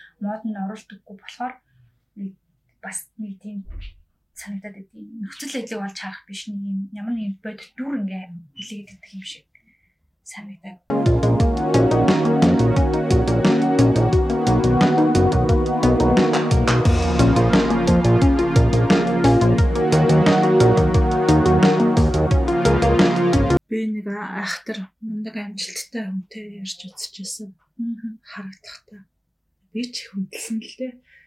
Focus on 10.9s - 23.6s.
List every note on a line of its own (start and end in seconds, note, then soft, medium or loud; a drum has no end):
10.90 11.37 C#3 medium
10.90 11.37 G#3 medium
10.90 16.81 A#3 medium
10.90 11.37 F4 medium
11.06 11.18 A#1 medium
11.06 11.12 F4 medium
11.06 kick medium
11.06 closed hi-hat medium
11.23 11.35 A#1 medium
11.23 11.29 G#3 medium
11.23 closed hi-hat soft
11.40 14.10 D#3 medium
11.40 11.51 A#3 medium
11.40 14.10 C#4 medium
11.40 16.81 F#4 medium
11.40 kick loud
11.40 closed hi-hat soft
11.57 closed hi-hat soft
11.74 11.86 A#1 medium
11.74 11.85 C#4 loud
11.74 closed hi-hat medium
11.91 12.03 A#1 medium
11.91 12.02 D#4 medium
11.91 closed hi-hat soft
12.08 12.15 F#4 medium
12.08 snare loud
12.08 closed hi-hat soft
12.25 12.32 A#3 medium
12.25 closed hi-hat soft
12.42 12.54 F2 medium
12.42 12.53 A#3 medium
12.42 snare medium
12.42 closed hi-hat medium
12.59 12.72 A#1 medium
12.59 closed hi-hat soft
12.76 12.87 C#4 loud
12.76 kick loud
12.76 closed hi-hat medium
12.93 13.04 D#4 medium
12.93 closed hi-hat soft
13.10 13.23 A#1 loud
13.10 13.17 F#4 medium
13.10 kick loud
13.10 closed hi-hat medium
13.27 13.40 A#1 medium
13.27 13.34 A#3 medium
13.27 closed hi-hat soft
13.44 13.55 A#3 medium
13.44 snare loud
13.44 closed hi-hat soft
13.62 closed hi-hat soft
13.79 13.91 A#1 medium
13.79 13.89 C#4 loud
13.79 closed hi-hat medium
13.96 14.08 A#1 medium
13.96 14.06 D#4 medium
13.96 closed hi-hat soft
14.13 16.83 D#3 medium
14.13 16.83 B3 medium
14.13 14.19 F#4 medium
14.13 kick loud
14.13 closed hi-hat medium
14.30 14.36 A#3 medium
14.30 closed hi-hat soft
14.47 14.59 B1 medium
14.47 14.58 A#3 medium
14.47 closed hi-hat medium
14.64 14.76 B1 medium
14.64 closed hi-hat medium
14.81 14.92 B3 loud
14.81 snare loud
14.81 closed hi-hat medium
14.98 15.09 D#4 medium
14.98 closed hi-hat soft
15.15 15.27 F#1 medium
15.15 15.21 F#4 medium
15.15 closed hi-hat medium
15.32 15.44 B1 medium
15.32 15.38 A#3 medium
15.32 kick medium
15.32 closed hi-hat soft
15.49 15.60 A#3 medium
15.49 kick loud
15.49 closed hi-hat medium
15.49 swell medium
15.66 closed hi-hat soft
15.83 15.95 B1 medium
15.83 15.94 B3 loud
15.83 closed hi-hat medium
16.00 16.12 B1 medium
16.00 16.11 D#4 medium
16.00 closed hi-hat medium
16.17 16.24 F#4 medium
16.17 snare loud
16.17 closed hi-hat medium
16.34 16.41 A#3 medium
16.34 clap medium
16.34 closed hi-hat soft
16.51 16.64 B1 loud
16.51 16.62 A#3 medium
16.51 kick loud
16.51 closed hi-hat medium
16.68 16.81 B1 medium
16.68 clap loud
16.68 closed hi-hat soft
16.85 19.55 C#3 medium
16.85 19.55 F3 medium
16.85 16.96 A#3 medium
16.85 22.27 A#3 medium
16.85 19.55 F4 medium
16.85 kick loud
16.85 closed hi-hat medium
16.85 crash loud
16.85 sub drop medium
17.02 closed hi-hat soft
17.19 17.32 A#1 loud
17.19 17.30 C#4 loud
17.19 closed hi-hat medium
17.37 17.49 A#1 medium
17.37 17.47 F4 medium
17.37 closed hi-hat medium
17.54 17.60 A#4 medium
17.54 snare loud
17.54 closed hi-hat medium
17.71 17.77 A#3 medium
17.71 closed hi-hat soft
17.88 18.00 F2 medium
17.88 17.98 A#3 medium
17.88 kick medium
17.88 closed hi-hat loud
18.05 18.17 A#1 medium
18.05 closed hi-hat medium
18.22 18.33 C#4 loud
18.22 kick loud
18.22 closed hi-hat medium
18.39 18.50 F4 medium
18.39 closed hi-hat soft
18.56 18.68 A#1 loud
18.56 18.62 A#4 medium
18.56 kick loud
18.56 closed hi-hat loud
18.73 18.85 A#1 medium
18.73 18.79 A#3 medium
18.73 closed hi-hat medium
18.90 19.01 A#3 medium
18.90 snare loud
18.90 closed hi-hat medium
19.07 closed hi-hat soft
19.24 19.36 A#1 loud
19.24 19.35 C#4 loud
19.24 open hi-hat medium
19.41 19.53 A#1 medium
19.41 19.52 F4 medium
19.41 closed hi-hat medium
19.58 22.28 D#3 medium
19.58 22.28 F#3 medium
19.58 22.28 F#4 medium
19.58 19.65 A#4 medium
19.58 kick loud
19.58 closed hi-hat medium
19.75 19.82 A#3 medium
19.75 closed hi-hat soft
19.92 20.04 D#2 medium
19.92 20.03 A#3 medium
19.92 closed hi-hat loud
20.09 20.22 D#2 medium
20.09 closed hi-hat medium
20.26 20.37 D#4 loud
20.26 snare loud
20.26 closed hi-hat medium
20.43 20.54 F#4 medium
20.43 closed hi-hat soft
20.60 20.73 A#1 loud
20.60 20.67 A#4 medium
20.60 closed hi-hat loud
20.77 20.90 D#2 medium
20.77 20.84 A#3 medium
20.77 kick medium
20.77 closed hi-hat medium
20.95 21.05 A#3 medium
20.95 kick loud
20.95 closed hi-hat medium
21.12 closed hi-hat soft
21.29 21.41 D#2 loud
21.29 21.39 D#4 loud
21.29 closed hi-hat loud
21.46 21.58 D#2 medium
21.46 21.56 F#4 medium
21.46 closed hi-hat medium
21.63 21.69 A#4 medium
21.63 snare loud
21.63 closed hi-hat medium
21.80 21.86 A#3 medium
21.80 closed hi-hat soft
21.97 22.09 D#2 loud
21.97 22.08 A#3 medium
21.97 kick loud
21.97 open hi-hat medium
22.14 22.26 D#2 medium
22.14 closed hi-hat medium
22.31 23.57 C#3 medium
22.31 23.57 F3 medium
22.31 23.57 A#3 medium
22.31 22.42 C#4 loud
22.31 23.57 F4 medium
22.31 kick loud
22.31 closed hi-hat medium
22.48 22.59 F4 medium
22.48 closed hi-hat soft
22.65 22.77 C#2 loud
22.65 22.71 A#4 medium
22.65 closed hi-hat loud
22.82 22.94 C#2 medium
22.82 22.88 A#3 medium
22.82 closed hi-hat medium
22.99 23.10 A#3 medium
22.99 snare loud
22.99 closed hi-hat medium
23.16 closed hi-hat soft
23.33 23.45 G#1 medium
23.33 23.44 C#4 loud
23.33 kick medium
23.33 closed hi-hat loud
23.50 23.57 C#2 medium
23.50 23.57 F4 medium
23.50 closed hi-hat medium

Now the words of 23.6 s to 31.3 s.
Би нэг айхтар мундаг амжилттай хүнтэй ярьж үзчихсэн. Харагдахтаа. Би ч хүндэлсэн л дээ.